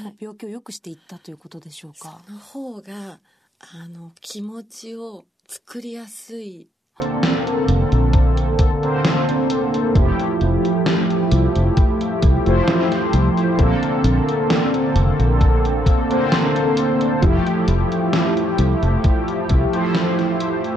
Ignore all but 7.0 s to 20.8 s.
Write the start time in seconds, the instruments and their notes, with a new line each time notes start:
Already playing: analog polysynth D3 A#3 C4 A4
7.02 closed hi-hat
7.23 snare, closed hi-hat
7.47 closed hi-hat
7.68 fingered electric bass F1, closed hi-hat
7.92 fingered electric bass A#1, closed hi-hat
8.13 kick, closed hi-hat
8.37 closed hi-hat
8.59 fingered electric bass F1, kick, closed hi-hat
8.82 analog polysynth D3 A#3 C4 C5, closed hi-hat
9.05 snare, closed hi-hat
9.29 closed hi-hat
9.50 closed hi-hat
9.74 closed hi-hat
9.94 fingered electric bass F1, analog polysynth F3 A3 E4 G4, kick, closed hi-hat
10.19 closed hi-hat
10.41 fingered electric bass F1, closed hi-hat
10.65 closed hi-hat
10.86 snare, closed hi-hat
11.10 closed hi-hat
11.32 fingered electric bass C2, closed hi-hat
11.55 fingered electric bass F1, closed hi-hat
11.77 kick, closed hi-hat
12.01 closed hi-hat
12.22 fingered electric bass C2, kick, closed hi-hat
12.45 fingered electric bass F1, analog polysynth F3 A3 E4 C5, closed hi-hat
12.68 snare, closed hi-hat
12.92 snare, closed hi-hat
13.13 fingered electric bass C2, closed hi-hat
13.38 closed hi-hat
13.57 fingered electric bass A#1, analog polysynth D3 A#3 C4 A4, kick, closed hi-hat
13.83 closed hi-hat
14.04 fingered electric bass A#1, closed hi-hat
14.29 closed hi-hat
14.50 snare, closed hi-hat
14.74 closed hi-hat
14.95 fingered electric bass F1, closed hi-hat
15.19 fingered electric bass A#1, closed hi-hat
15.41 kick, closed hi-hat
15.65 closed hi-hat
15.86 fingered electric bass F1, kick, closed hi-hat
16.09 analog polysynth D3 A#3 C4 C5, closed hi-hat
16.32 snare, closed hi-hat
16.56 closed hi-hat
16.77 closed hi-hat
17.01 closed hi-hat
17.21 fingered electric bass F1, analog polysynth F3 A3 E4 G4, kick, closed hi-hat
17.47 closed hi-hat
17.68 fingered electric bass F1, closed hi-hat
17.92 closed hi-hat
18.13 snare, closed hi-hat
18.37 closed hi-hat
18.58 fingered electric bass C2, closed hi-hat
18.83 fingered electric bass F1, closed hi-hat
19.04 kick, closed hi-hat
19.28 closed hi-hat
19.49 fingered electric bass C2, kick, closed hi-hat
19.72 analog polysynth F3 A3 E4 C5, closed hi-hat
19.95 snare, closed hi-hat
20.19 snare, closed hi-hat
20.40 closed hi-hat
20.64 closed hi-hat